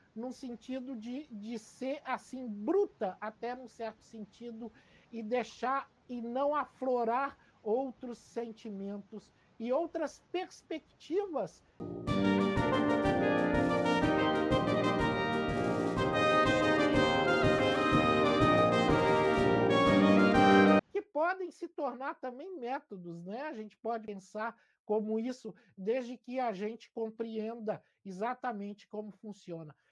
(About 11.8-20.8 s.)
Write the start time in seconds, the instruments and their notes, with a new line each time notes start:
Already playing: tuba A#1
11.91 french horn section A#3 D#4 G4
12.07 tuba G2, trombone section A#3, euphonium D4, woodwind section A#4 D5, cornet D5, piccolo D6, concert bass drum, snare, crash
12.22 euphonium A#3, french horn section A#3 D4 G4, cornet A#4, piccolo A#5
12.39 french horn section A#3 D4 G4, euphonium D4, cornet D5, piccolo D6, snare
12.55 tuba D2, euphonium A#3, trombone section D4, cornet A#4, piccolo A#5, concert bass drum, snare
12.71 french horn section A#3 D4 G4, euphonium C4, cornet C5, piccolo C6, snare
12.87 french horn section A#3 D4 G4, euphonium A#3, cornet A#4, piccolo A#5, snare
13.03 tuba F2, euphonium G3, trombone section D4, cornet G4, piccolo G5, concert bass drum, snare
13.20 euphonium G#3, french horn section A#3 D4 A#4, cornet G#4, piccolo G#5
13.37 french horn section A#3 D4 A#4, snare
13.53 tuba F2, euphonium A#3, cornet A#4, piccolo A#5, concert bass drum, snare
13.68 french horn section A#3 D4 A#4, euphonium D4, cornet D5, piccolo D6
13.85 euphonium A#3, french horn section A#3 D4 A#4, cornet A#4, piccolo A#5
14.01 tuba D#2, euphonium G3, trombone section D#4, cornet G4, woodwind section G4 D#5, piccolo G5, concert bass drum, snare, crash
14.17 french horn section A#3 D#4 G4, euphonium C4, cornet C5, piccolo C6
14.33 french horn section A#3 D#4 G4, euphonium A#3, cornet A#4, piccolo A#5, snare
14.50 tuba A#1, trombone section G3, euphonium C4, cornet C5, piccolo C6, concert bass drum, snare
14.67 french horn section A#3 D#4 G4, euphonium D4, cornet D5, piccolo D6, snare
14.75 euphonium D#4, cornet D#5, piccolo D#6
14.82 french horn section A#3 D#4 G4, euphonium C4, cornet C5, piccolo C6, snare
14.99 tuba D#2, euphonium A#3, cornet A#4, piccolo A#5, concert bass drum, snare
15.16 french horn section A#3 D#4 G4
15.32 french horn section A#3 D#4 G4, snare
15.47 tuba A#1, trombone section A#3, concert bass drum, snare
15.65 french horn section A#3 D#4 G4
15.81 french horn section A#3 D#4 G4
15.96 tuba D#2, euphonium C4, trombone section D#4, woodwind section G#4 C5, cornet C5, piccolo C6, concert bass drum, snare, crash
16.12 french horn section C4 D#4 G#4, euphonium D#4, cornet D#5, piccolo D#6
16.29 french horn section C4 D#4 G#4, snare
16.44 tuba D#2, euphonium C4, cornet C5, piccolo C6, concert bass drum, snare
16.61 french horn section C4 D#4 G#4, euphonium D#4, cornet D#5, piccolo D#6, snare
16.78 french horn section C4 D#4 G#4, euphonium D4, cornet D5, piccolo D6, snare
16.94 tuba D#2, euphonium C4, cornet C5, piccolo C6, concert bass drum, snare
17.11 french horn section C4 D#4 G#4
17.26 french horn section C4 D#4 G#4, euphonium F4, cornet F5, piccolo F6, snare
17.42 tuba D#2, trombone section C4, euphonium D#4, cornet D#5, piccolo D#6, concert bass drum, snare
17.59 french horn section C4 D#4 G#4, euphonium C4, cornet C5, piccolo C6
17.75 french horn section C4 D#4 G#4, euphonium D#4, cornet D#5, piccolo D#6
17.91 tuba D#2, woodwind section D#5, concert bass drum, snare, crash
18.07 french horn section A#3 D#4 G4
18.23 french horn section A#3 D#4 G4, euphonium D4, cornet D5, piccolo D6, snare
18.39 tuba A#1, euphonium D#4, cornet D#5, piccolo D#6, concert bass drum, snare
18.56 french horn section A#3 D#4 G4, snare
18.72 french horn section A#3 D#4 G4, euphonium C4, cornet C5, piccolo C6, snare
18.88 tuba D#2, trombone section A#3, euphonium A#3, woodwind section G4, cornet A#4, piccolo A#5, concert bass drum, snare
19.05 french horn section A#3 D#4 G4
19.21 french horn section A#3 D#4 G4
19.37 tuba A#1, trombone section G3, concert bass drum, snare
19.53 french horn section A#3 D#4 G4
19.69 french horn section A#3 D#4 G4, euphonium C#4, cornet C#5, piccolo C#6
19.85 tuba G2, trombone section A#3, woodwind section A#4 D#5, concert bass drum, snare, crash
20.02 french horn section A#3 C#4 D#4, euphonium D#4, cornet D#5, piccolo D#6
20.18 french horn section A#3 C#4 D#4, euphonium F4, cornet F5, piccolo F6, snare
20.33 tuba G2, trombone section C4, euphonium G4, cornet G5, piccolo G6, concert bass drum, snare
20.50 french horn section A#3 C#4 D#4, snare
20.66 french horn section A#3 C#4 D#4, euphonium D#4, cornet D#5, piccolo D#6, snare